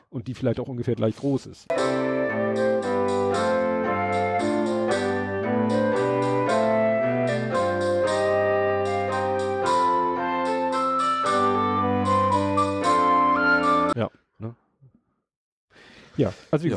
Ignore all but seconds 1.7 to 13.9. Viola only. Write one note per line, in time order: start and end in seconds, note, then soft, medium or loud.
1.78 2.33 A4 medium
2.31 2.83 G4 medium
2.84 3.37 G4 medium
3.36 3.86 A4 medium
3.87 4.41 A4 medium
4.40 4.94 F4 medium
4.93 5.46 G4 medium
5.45 5.98 B4 medium
5.97 6.23 G4 medium
6.23 6.31 G4 medium
6.50 7.01 A4 medium
7.02 7.56 G4 medium
7.55 8.07 F4 medium
8.08 9.09 G4 medium
9.12 9.67 G4 medium
9.65 10.19 A4 medium
10.20 10.44 C5 medium
10.48 10.56 A4 soft
10.72 10.80 C5 medium
10.99 11.25 D5 medium
11.26 11.56 G4 medium
11.55 11.80 A4 medium
11.81 12.31 B4 medium
12.32 12.86 B4 medium
12.85 13.36 A4 medium
13.36 13.91 A4 medium
13.89 13.93 F4 medium